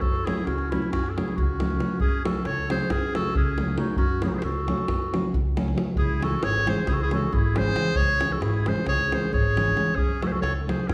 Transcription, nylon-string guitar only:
0.26 C#3 F#3 A3 C#4
0.72 C#3 F#3 A3 C#4
1.16 C#3 F#3 A3 C#4
1.60 C#3 F#3 A3 C#4
1.79 C#3 F#3 A3 C#4
2.24 C#3 F#3 A3 C#4
2.69 C#3 F#3 A3 C#4
3.14 C#3 F#3 A3 C#4
3.59 C#3 F#3 A3 C#4
3.78 C#3 F#3 A3 C#4
4.22 C#3 F#3 A3 C#4
4.67 C#3 F#3 A3 C#4
5.13 C#3 F#3 A3 C#4
5.56 C#3 F#3 A3 C#4
5.75 C#3 F#3 A3 C#4
6.19 C#3 E3 G#3 C#4
6.65 C#3 E3 G#3 C#4
7.12 C#3 E3 G#3 C#4
7.55 C#3 E3 G#3 C#4
7.74 C#3 E3 G#3 C#4
8.20 C#3 E3 G#3 C#4
8.66 C#3 E3 G#3 C#4
9.11 C#3 E3 G#3 C#4
9.56 C#3 E3 G#3 C#4
9.76 C#3 E3 G#3 C#4
10.21 C#3 F#3 A3 C#4
10.67 C#3 F#3 A3 C#4

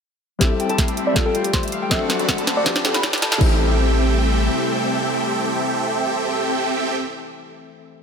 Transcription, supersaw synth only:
0.41 C4 G4 A4 E5 G5
0.69 C4 G4 A4 E5 B5
1.16 C4 F4 A4 E5 G5
1.91 C4 F#4 A4 D5 F#5
2.19 C4 F#4 A4 D5 B5
2.66 F4 G4 D5 G5
3.41 C4 G4 A4 E5 G5

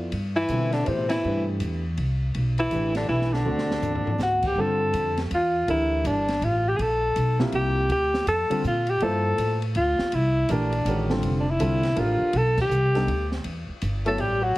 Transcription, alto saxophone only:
0.36 E4
0.74 D4
0.88 C4
1.10 E4
2.60 E4
2.97 D4
3.09 E4
3.33 D4
4.22 F#4
4.47 G4
4.60 A4
5.34 F4
5.70 E4
6.07 D4
6.44 F4
6.68 G4
6.76 G#4
6.81 A4
7.55 G4
7.91 G4
8.28 A4
8.67 F4
8.90 G4
9.03 A4
9.77 F4
10.14 E4
10.52 D4
11.40 D4
11.50 E4
11.99 F4
12.37 A4
12.62 G4
14.07 A4
14.20 G4
14.43 F#4

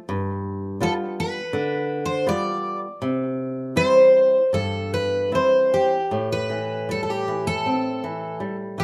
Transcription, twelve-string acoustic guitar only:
0.83 A4
1.20 B4
2.06 C5
2.29 D5
3.77 C5
4.54 A4
4.94 B4
5.35 C5
5.74 G4
6.32 B4
6.91 A4
7.03 A4
7.10 G4
7.47 A4
8.80 G4

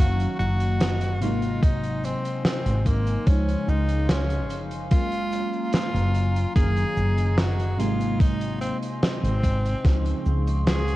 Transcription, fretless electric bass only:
0.00 F#1
0.40 F#1
1.22 G#1
2.66 G#1
3.27 C#2
3.68 C#2
4.50 F#1
5.94 F#1
6.56 F#1
6.97 F#1
7.79 G#1
9.23 G#1
9.84 C#2
10.26 C#2

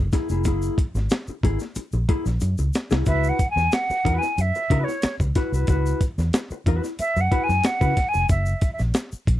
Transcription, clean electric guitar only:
0.13 A#3 E4 G#4
0.31 A#3 E4 G#4
0.46 A#3 E4 G#4
0.96 muted clean electric guitar stroke
1.11 muted clean electric guitar stroke
1.29 muted clean electric guitar stroke
1.43 A#3 E4 G#4
1.61 muted clean electric guitar stroke
1.76 muted clean electric guitar stroke
1.94 muted clean electric guitar stroke
2.09 A#3 E4 G#4
2.26 muted clean electric guitar stroke
2.41 muted clean electric guitar stroke
2.59 muted clean electric guitar stroke
2.91 A#3 E4 G#4
3.07 E4 F#4 B4
3.57 muted clean electric guitar stroke
3.72 muted clean electric guitar stroke
3.91 muted clean electric guitar stroke
4.05 E4 F#4 B4
4.23 muted clean electric guitar stroke
4.38 muted clean electric guitar stroke
4.56 muted clean electric guitar stroke
4.71 E4 F#4 B4
4.88 muted clean electric guitar stroke
5.03 muted clean electric guitar stroke
5.21 muted clean electric guitar stroke
5.36 E4 F#4 B4
5.54 E4 F#4 B4
5.69 E4 F#4 B4
6.20 muted clean electric guitar stroke
6.35 muted clean electric guitar stroke
6.52 muted clean electric guitar stroke
6.67 E4 F#4 B4
6.84 muted clean electric guitar stroke
6.99 muted clean electric guitar stroke
7.17 muted clean electric guitar stroke
7.32 E4 F#4 B4
7.49 muted clean electric guitar stroke
7.64 muted clean electric guitar stroke
7.81 E4 F#4 B4
7.96 muted clean electric guitar stroke
8.14 muted clean electric guitar stroke

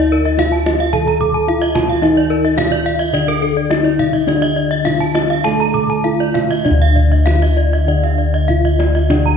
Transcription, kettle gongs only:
Already playing: D2 D#4
0.38 D#4
0.93 D#3
1.48 D#4
2.02 D#4
2.57 D#4
3.13 D3
3.70 D#4
4.27 D4
4.85 D#4
5.45 D3
6.05 D#4
6.66 D4
6.71 D2
7.27 D#4
8.49 D#4
9.10 D4

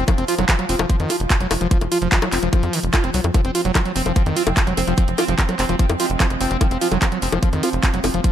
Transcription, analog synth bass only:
0.18 F1
0.39 F1
0.69 F1
0.79 F1
1.00 F2
1.20 F1
1.41 F1
1.51 F1
1.61 F1
1.81 F1
2.02 F1
2.32 F1
2.43 F1
2.63 F2
2.83 F1
3.04 F1
3.14 C2
3.24 F2
3.45 F1
3.65 F1
3.96 F1
4.06 F1
4.26 F2
4.47 F1
4.67 F1
4.77 F1
4.87 F1
5.08 F1
5.28 F1
5.59 F1
5.69 F1
5.90 F2
6.10 F1
6.30 F1
6.41 F1
6.51 F1
6.71 F1
6.92 F1
7.22 F1
7.32 F1
7.53 F2
7.73 F1
7.94 F1
8.04 F1
8.14 F1

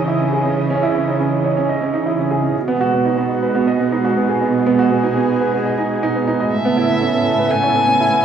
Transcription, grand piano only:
Already playing: C#4 D#4 E4 C#5 D#5
0.08 E4
0.20 C#4
0.33 G#4
0.45 C#4
0.70 C#4
0.83 E4
0.95 C#4
1.08 D#4
1.20 C#4
1.44 C#5
1.57 C#4
1.69 D#5
1.81 C#4
1.93 D#4
2.06 E4
2.19 C#4
2.31 G#4
2.43 C#4
2.68 B3
2.81 F#4
2.93 B3
3.05 D#4
3.18 B3
3.42 B4
3.55 B3
3.67 D#5
3.80 B3
3.92 D#4
4.05 F#4
4.17 B3
4.29 G#4
4.41 B3
4.66 B3
4.79 F#4
4.91 B3
5.03 D#4
5.16 B3
5.41 B4
5.53 B3
5.65 D#5
5.78 D#4
6.03 D#4
6.15 B3
6.27 D#4
6.40 D#5
6.65 B3
6.77 E4
6.89 B3
7.02 C#4
7.14 B3
7.39 B4
7.51 B3
7.63 C#5
7.76 B3
7.88 C#4
8.01 E4
8.13 B3

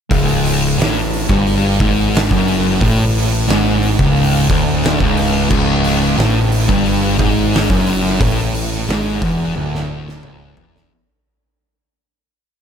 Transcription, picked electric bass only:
0.11 C#1
0.78 A1
1.30 G1
1.80 G#1
2.31 F#1
2.81 A1
3.47 G#1
3.99 C#1
4.50 D1
5.00 C#1
5.51 C#1
6.18 A1
6.69 G1
7.19 G#1
7.70 F#1
8.20 A1
8.87 G#1
9.22 E1
9.56 D1
10.23 C#1
10.56 E1

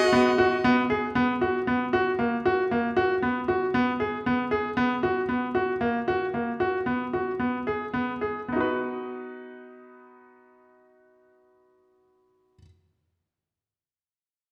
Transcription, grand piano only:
0.13 B3
0.38 F#4
0.64 B3
0.90 G#4
1.15 B3
1.41 F#4
1.67 B3
1.93 F#4
2.19 A#3
2.46 F#4
2.71 A#3
2.97 F#4
3.22 B3
3.48 F#4
3.74 B3
4.00 G#4
4.26 B3
4.51 G#4
4.77 B3
5.03 F#4
5.29 B3
5.55 F#4
5.81 A#3
6.08 F#4
6.34 A#3
6.60 F#4
6.86 B3
7.13 F#4
7.39 B3
7.67 G#4
7.94 B3
8.21 G#4
8.48 B3 D#4
8.56 F#4
8.60 B4

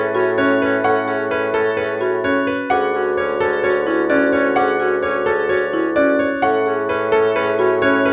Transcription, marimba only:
Already playing: G#4
0.15 F#4
0.38 C#4
0.84 A4
1.08 G#4
1.54 A4
1.77 G#4
2.01 F#4
2.24 C#4
2.70 G#4
2.94 F#4
3.40 G#4
3.64 F#4
3.87 E4
4.10 C#4
4.57 G#4
4.80 F#4
5.26 G#4
5.50 F#4
5.73 E4
5.96 C#4
6.43 A4
6.66 G#4
7.13 A4
7.36 G#4
7.59 F#4
7.82 C#4

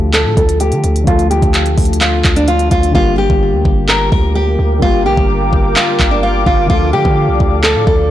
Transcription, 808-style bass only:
Already playing: D2
0.25 A2
0.37 D2
0.72 D3
0.84 D2
1.07 D2
1.42 D2
1.78 D2
2.25 D2
2.71 D2
2.95 G1
3.30 G1
3.53 D2
3.65 G1
4.12 D2
4.59 D2
4.82 G1
5.06 A#1
5.17 G1
5.53 G1
6.00 G1
6.46 G1
6.70 D2
6.93 D3
7.05 D3
7.28 C2
7.40 D2
7.75 A2
7.87 D2

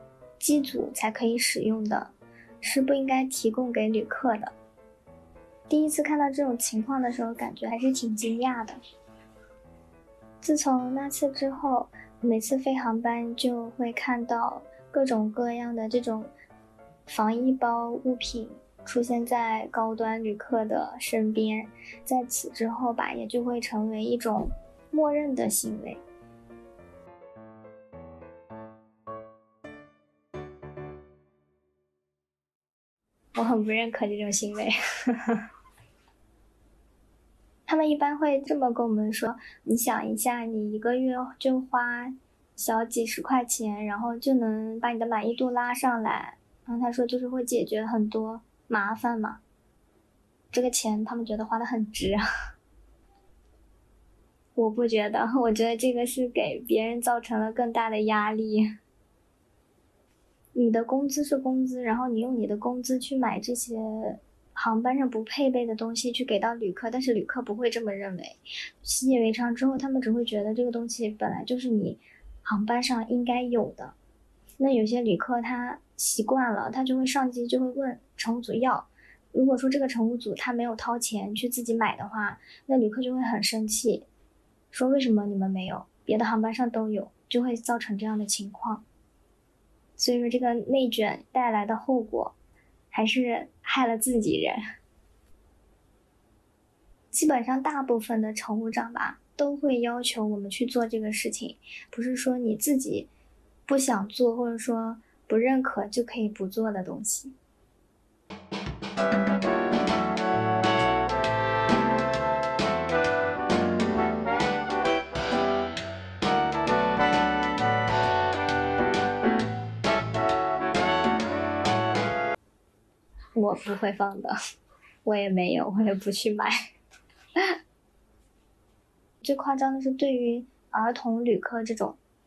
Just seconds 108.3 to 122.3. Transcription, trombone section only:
108.96 G3 C#4 E4
109.26 G3 C#4 E4
109.41 F#3 A3 C#4
109.72 F#3 A3 D4
109.88 A3 C#4 E4
110.17 A3 C#4 F#4
110.63 A3 C#4 F#4
111.09 C3 E3 A3
112.60 A3 C4 E4
112.89 E3 B3 E4
113.35 G3 B3 D4
113.94 E4
114.23 B3 D4 G4
114.67 B3 D4 G4
114.82 B3 E4 G4
115.12 G3 B3 E4
116.22 A#3 D4 F#4
116.52 D3 E3 A3
116.68 D3 F#3 A3
116.97 F#3 B3 D4
117.58 D3 F#3 B3
117.87 D3 F#3 A3
118.32 B3 D4 G4
119.83 G3 C#4 E4
120.13 A3 C#4 E4
120.57 F#3 A3 C#4
120.72 A3 C#4 F#4
121.17 F#3 A3 D4
121.62 A3 C#4 F#4
121.92 G#3 A3 F4

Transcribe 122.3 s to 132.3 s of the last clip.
我不会放的，我也没有，我也不去买。最夸张的是，对于儿童旅客这种。